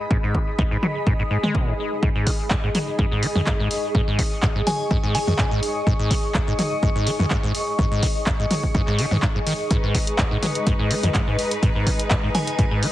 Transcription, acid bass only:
0.11 0.18 G#2 medium
0.23 0.36 G#2 medium
0.34 0.39 G#3 loud
0.58 0.63 G#2 loud
0.71 0.78 G#2 medium
0.83 0.87 F#3 medium
1.07 1.14 G#2 medium
1.19 1.23 G#2 medium
1.30 1.38 G#2 medium
1.43 1.56 G#3 loud
1.55 1.69 A#2 medium
1.67 1.74 G#2 loud
2.03 2.10 G#2 medium
2.15 2.28 G#2 medium
2.27 2.31 G#3 loud
2.51 2.55 G#2 loud
2.63 2.70 G#2 medium
2.75 2.79 F#3 medium
2.99 3.06 G#2 medium
3.12 3.24 G#2 medium
3.23 3.27 G#3 loud
3.36 3.42 F#2 medium
3.47 3.54 G#2 medium
3.60 3.69 G#2 medium
3.95 4.02 G#2 medium
4.08 4.20 G#2 medium
4.19 4.23 G#3 loud
4.43 4.47 G#2 loud
4.55 4.62 G#2 medium
4.67 4.71 F#3 medium
4.91 4.98 G#2 medium
5.03 5.16 G#2 medium
5.15 5.19 G#3 loud
5.27 5.34 F#2 medium
5.39 5.46 G#2 medium
5.51 5.61 G#2 medium
5.87 5.94 G#2 medium
5.99 6.12 G#2 medium
6.11 6.15 G#3 loud
6.35 6.39 G#2 loud
6.47 6.54 G#2 medium
6.59 6.63 F#3 medium
6.83 6.90 G#2 medium
6.95 7.08 G#2 medium
7.07 7.11 G#3 loud
7.19 7.26 F#2 medium
7.31 7.38 G#2 medium
7.43 7.53 G#2 medium
7.79 7.86 G#2 medium
7.91 8.04 G#2 medium
8.03 8.07 G#3 loud
8.27 8.31 G#2 loud
8.39 8.46 G#2 medium
8.51 8.55 F#3 medium
8.75 8.82 G#2 medium
8.87 9.00 G#2 medium
8.99 9.06 D#3 medium
9.11 9.18 G#2 medium
9.23 9.27 G#2 medium
9.35 9.39 G#2 medium
9.46 9.54 D#3 medium
9.71 9.78 G#2 medium
9.83 9.96 G#2 medium
9.95 9.99 G#3 loud
10.18 10.23 G#2 loud
10.31 10.38 G#2 medium
10.43 10.47 F#3 medium
10.67 10.74 G#2 medium
10.79 10.92 G#2 medium
10.91 10.95 G#3 loud
11.03 11.10 F#2 medium
11.15 11.22 G#2 medium
11.27 11.37 G#2 medium
11.63 11.70 G#2 medium
11.75 11.88 G#2 medium
11.87 11.91 G#3 loud
12.11 12.15 G#2 loud
12.23 12.30 G#2 medium
12.35 12.39 F#3 medium
12.59 12.66 G#2 medium
12.71 12.84 G#2 medium
12.83 12.87 G#3 loud

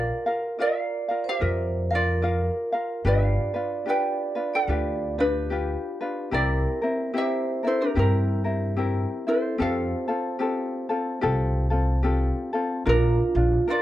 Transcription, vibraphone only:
0.00 0.56 A#4 medium
0.60 1.21 D5 medium
1.24 1.86 C5 medium
1.91 3.01 A#4 medium
3.07 3.84 D5 medium
3.89 4.50 D5 medium
4.54 5.15 D5 medium
5.19 6.29 G4 medium
6.34 7.11 A#4 medium
7.17 7.62 C5 medium
7.65 7.79 A4 medium
7.81 7.96 G4 medium
7.97 9.24 G4 medium
9.28 9.58 A4 medium
9.60 12.01 C5 medium
12.86 13.64 F4 medium
13.69 13.81 A#4 medium

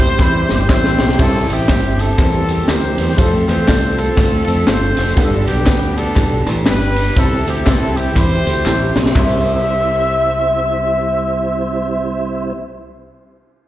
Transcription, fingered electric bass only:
0.00 0.12 D2 medium
0.19 0.45 E2 loud
0.50 0.67 G1 medium
0.69 0.95 A1 medium
1.00 1.16 B1 medium
1.19 1.45 C2 loud
1.50 1.66 A1 medium
1.70 2.12 G1 medium
2.19 2.61 E2 loud
2.69 2.94 D2 loud
2.99 3.16 E2 medium
3.18 3.44 F2 loud
3.48 3.65 E2 medium
3.69 4.11 C2 medium
4.17 4.43 D2 loud
4.48 4.65 F2 medium
4.68 4.93 G1 medium
4.97 5.14 F1 medium
5.17 5.43 G1 loud
5.47 5.64 B1 medium
5.67 6.10 D2 medium
6.17 6.42 B1 loud
6.46 6.64 A1 loud
6.67 7.09 G1 medium
7.17 7.42 C2 loud
7.46 7.63 D2 medium
7.67 8.16 C2 medium
8.16 8.41 E2 medium
8.46 8.63 D2 medium
8.66 8.91 A1 medium
8.96 9.13 B1 medium
9.16 12.52 C2 loud

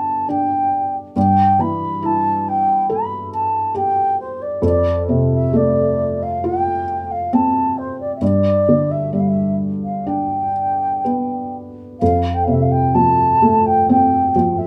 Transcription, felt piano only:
0.00 1.12 G2 soft
0.00 1.18 D3 soft
0.00 0.25 B3 soft
0.00 1.12 G4 soft
0.29 1.13 D4 soft
1.16 4.59 G2 soft
1.59 3.28 E3 soft
2.02 3.71 E4 soft
2.90 4.59 A4 soft
3.75 4.60 G4 soft
4.62 8.17 F2 medium
5.09 6.84 C3 soft
5.53 7.28 A3 soft
6.44 8.18 F4 soft
7.33 8.19 C4 soft
8.21 11.97 G2 soft
8.69 10.51 D3 soft
9.13 11.00 G3 soft
10.06 11.97 D4 soft
11.05 11.98 B3 soft
12.02 14.66 F2 soft
12.47 14.31 C3 soft
12.95 14.34 F3 soft
13.42 14.66 A3 soft
13.89 14.66 C4 soft
14.36 14.66 F3 soft

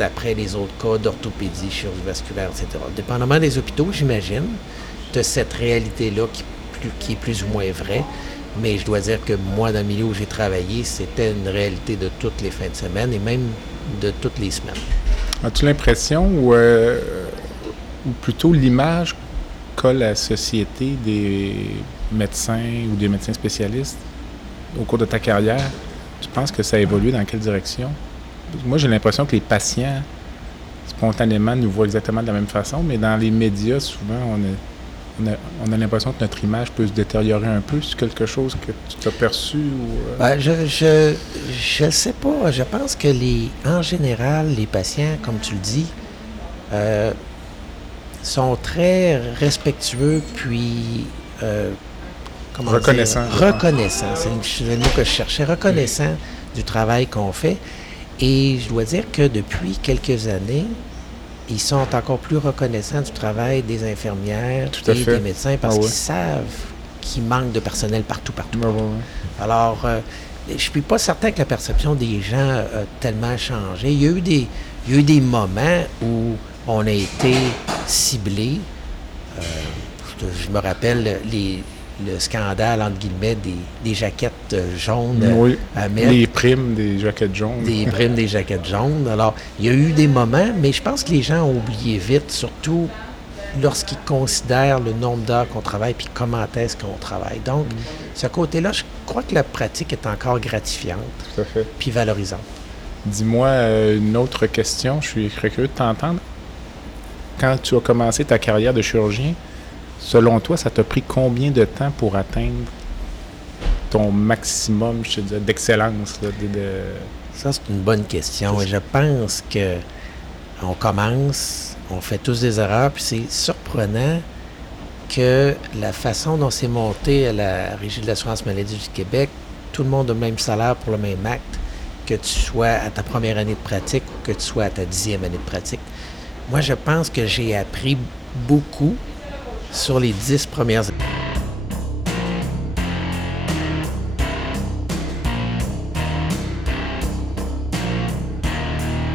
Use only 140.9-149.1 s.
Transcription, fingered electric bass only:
141.00 141.33 C1 medium
141.35 141.68 C1 medium
141.71 142.04 C1 medium
142.06 142.39 A#1 medium
142.42 142.75 C1 medium
142.77 143.44 F1 medium
143.48 143.81 D#1 loud
143.84 144.16 C1 medium
144.19 144.52 C1 medium
144.54 144.87 C1 medium
144.90 145.23 C1 medium
145.25 145.58 A#1 medium
145.60 145.93 C1 medium
145.96 146.29 D#1 loud
146.31 146.64 C1 medium
146.66 146.99 C1 medium
147.02 147.35 C1 medium
147.37 147.70 C1 medium
147.72 148.06 A#1 loud
148.08 148.41 C1 medium
148.43 149.11 D#1 loud

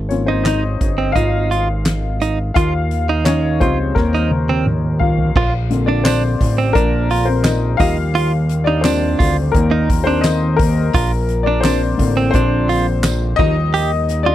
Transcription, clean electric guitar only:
0.28 0.45 D#4 medium
0.46 0.63 D#4 medium
0.98 1.15 C4 medium
1.16 1.49 D#4 medium
1.51 1.68 F4 medium
2.22 2.38 D#4 medium
2.56 2.73 F4 loud
3.09 3.25 D#4 medium
3.26 3.59 D#4 medium
3.62 3.78 F4 medium
4.14 4.30 D#4 medium
4.49 4.65 C4 medium
5.37 5.53 F4 loud
5.88 6.05 D4 medium
6.06 6.22 D4 medium
6.58 6.75 C4 medium
6.75 7.08 D4 medium
7.11 7.27 F4 medium
7.80 7.97 D#4 medium
8.15 8.32 F4 loud
8.67 8.84 D#4 medium
8.85 9.18 D4 medium
9.19 9.36 F4 medium
9.71 9.88 D#4 medium
10.07 10.24 D4 medium
10.95 11.11 F4 loud
11.47 11.64 D4 medium
11.65 11.81 D4 medium
12.17 12.33 C4 medium
12.35 12.68 D4 medium
12.69 12.86 F4 medium
13.39 13.56 D#4 medium
13.74 13.90 G4 loud
14.26 14.35 F4 medium

